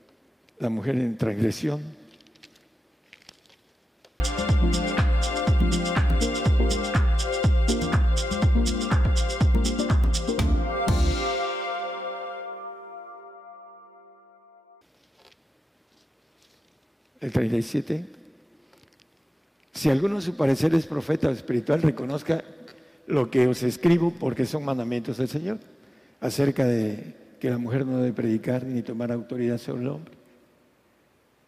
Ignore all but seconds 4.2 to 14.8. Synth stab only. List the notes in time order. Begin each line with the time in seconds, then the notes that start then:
4.61 F3 A3 C4 D4 F4
5.60 F3 A3 C4 D4 F4
5.71 F3 A3 C4 D4 F4
6.20 A#3 D4 F4 G4 A#4
6.59 A#3 D4 F4 G4 A#4
7.68 A#3 D4 F4 G4 A#4
8.55 A#3 D4 F4 G4 A#4
9.54 A#3 D4 F4 G4 A#4
9.65 A#3 D4 F4 G4 A4
9.78 A#3 D4 F4 G4 D5
10.27 A#3 D4 F4 G4 A#4
10.37 F3 A3 C4 D4 F4
10.87 F3 A3 C4 D4 F4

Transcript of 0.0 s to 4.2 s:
la mujer en transgresión.